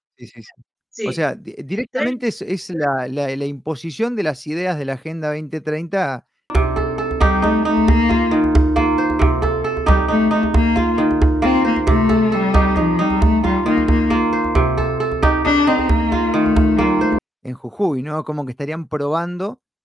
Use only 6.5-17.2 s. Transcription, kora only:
X:1
M:12/8
L:1/8
Q:3/8=90
K:Cdor
V:1 name="Kora"
[DE] A A G E3 F3 F c- | c A A G E3 F3 F c- | c A A G E3 F3 F c- | c A A G E3 F3 F c |]
V:2 name="Kora"
C,2 z E2 E z2 E,2 B,2 | C,2 z E2 E z2 E,2 B,2 | C,2 z E2 E z2 E,2 B,2 | C,2 z E2 E z2 E,2 B,2 |]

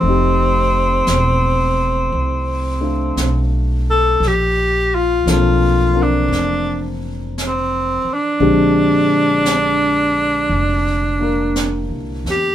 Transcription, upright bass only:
X:1
M:4/4
L:1/8
Q:"Swing" 1/4=57
K:Bb
V:1 name="Upright bass" clef=bass
F,,,2 =E,,,2 C,,2 =B,,,2 | B,,,2 =B,,,2 F,,,3 z | B,,,4 F,,,2- (3F,,, C,, =E,, |]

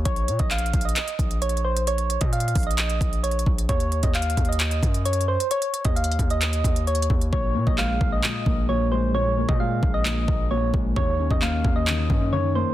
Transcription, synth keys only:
X:1
M:4/4
L:1/16
Q:1/4=132
K:Bbm
V:1 name="Synth keys"
d3 e f3 e4- e d2 c2 | d3 e f3 e4- e d2 z2 | d3 e f3 e4- e d2 c2 | d3 e f3 e4- e d2 z2 |
d3 e f3 e4- e d2 c2 | d3 e f3 e4- e d2 z2 | d3 e f3 e4- e d2 c2 |]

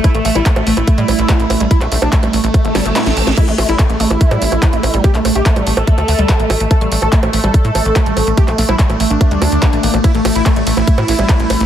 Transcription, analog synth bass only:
X:1
M:4/4
L:1/16
Q:1/4=144
K:none
V:1 name="Analog synth bass" clef=bass
z A,,, A,,, A,,, z A,,, A,,, A,,, z A,, A,,, A,,, z A,,, A,,, A,,, | z _B,,, B,,, B,,, z A,,, A,,, A,,, z G,,, G,,, G,,, z A,,, A,,, A,,, | z A,,, A,,, A,,, z A,,, A,,, A,,, z A,, A,,, A,,, z A,,, A,,, A,,, | z _B,,, B,,, B,,, z A,,, A,,, A,,, z D,, D,, D,, z A,,, A,,, A,,, |
z A,,, A,,, A,,, z A,,, A,,, A,,, z A,, A,,, A,,, z A,,, A,,, A,,, | z _B,,, B,,, B,,, z A,,, A,,, A,,, z D,, D,, D,, z A,,, A,,, A,,, | z A,,, A,,, A,,, z A,,, A,,, A,,, z A,, A,,, A,,, z A,,, A,,, A,,, |]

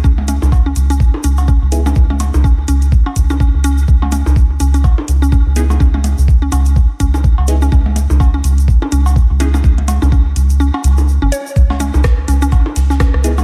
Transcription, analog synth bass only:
X:1
M:4/4
L:1/16
Q:"Swing 16ths" 1/4=125
K:C#m
V:1 name="Analog synth bass" clef=bass
C,,3 C,,3 C,,3 z C,,3 C,,3 | C,,3 C,,3 C,,3 z C,,3 C,,3 | C,,3 C,,3 C,,3 z C,,3 C,,3 | C,,3 C,,3 C,,3 z C,,3 C,,3 |
C,,3 C,,3 C,,3 z C,,3 C,,3 | C,,3 C,,3 C,,3 z C,,3 G,,, z2 | C,,3 C,,3 C,,3 z C,,3 C,,3 |]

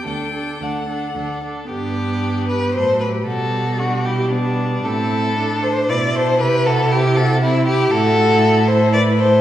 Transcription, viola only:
X:1
M:3/4
L:1/8
Q:1/4=116
K:G
V:1 name="Viola"
D D D D D D | B,4 F,2 | G,4 G,2 | C2 D2 E2 |
E4 E2 | [K:Ador] E6 |]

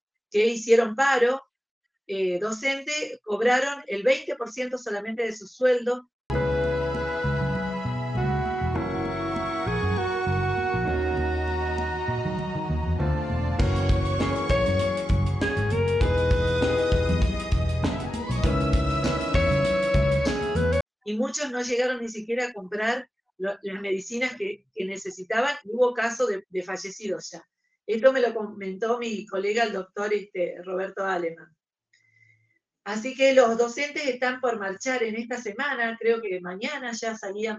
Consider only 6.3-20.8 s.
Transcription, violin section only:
X:1
M:4/4
L:1/16
Q:"Swing 16ths" 1/4=99
K:F#mix
V:1 name="Violin section"
[Geb]16 | [Afc']12- [Afc']2 [Fda]2- | [Fda]12 [=F=d=a]4 | [cc']12- [cc']2 z2 |
[dd']12 z/2 [Ee]/2 [Ff]/2 [Gg]/2 [Aa]/2 [Bb]/2 [cc']/2 [dd']/2 | [ee']12- [ee']2 z2 |]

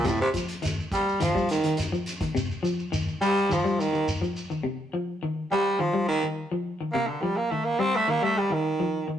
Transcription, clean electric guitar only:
X:1
M:4/4
L:1/16
Q:1/4=105
K:Cdor
V:1 name="Clean electric guitar" clef=bass
C,2 F,2 E,2 z2 E, G,2 E,2 F,2 E, | C,2 F,2 E,2 G,2 E, G,2 E,2 F,2 E, | C,2 F,2 E,2 G,2 E, G,2 E,2 F,2 E, | C,2 F,2 E,2 G,2 E, G,2 E,2 F,2 E, |]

